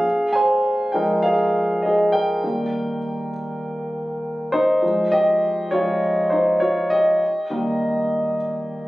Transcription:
Already playing: G#4 F5
0.33 C5 G#5
0.92 F3 G#3 D#4 A#4 G5
1.22 G#4 F5
1.82 G#4 D#5
2.12 A#4 G5
2.43 D#3 G3 A#3
4.52 D#4 C5
4.82 F3 G#3 D#4
5.12 G4 D#5
5.71 F3 G#3 D#4 F4 C#5
6.30 D#4 C5
6.60 F4 C#5
6.90 G4 D#5
7.50 D#3 G3 A#3

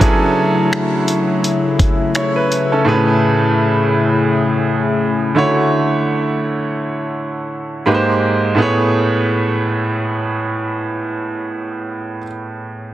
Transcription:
Already playing: D4 B4, downlifter
0.00 C#3 F#3 A3 C#4 E4 G#4 A4, kick, closed hi-hat
0.73 finger snap
1.08 closed hi-hat
1.44 closed hi-hat
1.79 kick, closed hi-hat
2.15 E4 C#5, finger snap, closed hi-hat
2.36 B4
2.52 closed hi-hat
2.72 C#4 A4
2.85 A2 A3 C4 G#4 B4
2.93 C#4
5.35 D3 A3 C#4 E4 F#4 C#5
7.86 G#2 G#3 A#3 G4 B4
7.94 C5
8.55 A2 A3 B3
8.60 G#4 C#5

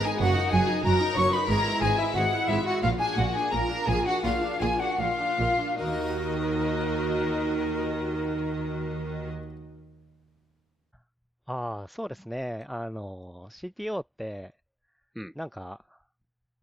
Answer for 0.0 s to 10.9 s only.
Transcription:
Already playing: G#2 B3 D#4 G#4
0.04 D#4 G#4 G#5
0.19 F#1 F#2 A#3 D#4 F#4 F#5
0.23 A#4
0.36 D#4
0.51 F#1 F#2 F#4 G#4 G#5
0.68 D#4
0.84 F#1 F#2 F#4 A#4 A#5
1.00 D#4
1.15 F#1 F#2 F#4 C#5 C#6
1.32 D#4 B4 B5
1.48 G#1 G#2 G#3 B3 E4 G#4 A#4 A#5
1.66 E4
1.81 G#1 G#2 G#4 G#5
1.98 E4 E5
2.15 G#1 G#2 F#4 G#4 F#5
2.32 E4
2.48 G#1 G#2 E4 G#4 E5
2.65 E4 F#4 F#5
2.82 A#1 A#2 F4 F5
3.00 D4 G#4 G#5
3.17 A#1 A#2 F4 F#4 F#5
3.34 D4 G#4 G#5
3.52 A#1 A#2 F4 A#4 A#5
3.70 D4
3.88 A#1 A#2 F4 G#4 G#5
4.05 D4 F#4 F#5
4.23 A#1 A#2 A#3 D4 F4 G#4 F5
4.42 D4
4.61 A#1 A#2 F4 G#4 G#5
4.80 D4 F#4 F#5
4.98 A#1 A#2 F4 F5
5.19 D4
5.38 A#1 A#2 F4
5.58 D4
5.77 D#2 D#3 D#4 F#4 A#4 D#5
5.86 A#3
5.93 D#4
6.00 F#4
6.07 D#5

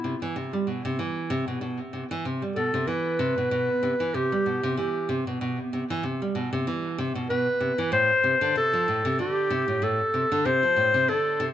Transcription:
Already playing: E4
0.04 C3
0.22 E3
0.36 C3
0.53 G3
0.67 B2
0.85 C3
0.99 E3
1.30 C3
1.48 B2
1.61 B2
1.93 C3
2.11 E3
2.25 C3
2.42 G3
2.56 B2 A4
2.74 C3
2.87 E3 B4
3.19 C3
3.38 B2
3.51 B2
3.83 C3
4.00 E3
4.14 C3 G4
4.32 G3
4.46 B2
4.63 C3
4.77 E3 G4
5.09 C3
5.27 B2
5.41 B2
5.73 C3
5.90 E3
6.03 C3
6.22 G3
6.35 B2
6.53 C3
6.67 E3
6.98 C3
7.15 B2
7.29 B2 B4
7.60 C3
7.78 E3
7.92 A2 C5
8.24 C3
8.41 D3
8.56 C3 A4
8.73 F3
8.88 A2
9.05 C3
9.19 D3 G4
9.50 C3
9.68 A2
9.82 A2 A4
10.14 C3
10.32 D3
10.45 C3 C5
10.63 F3
10.76 A2
10.94 C3
11.08 D3 A4
11.40 C3

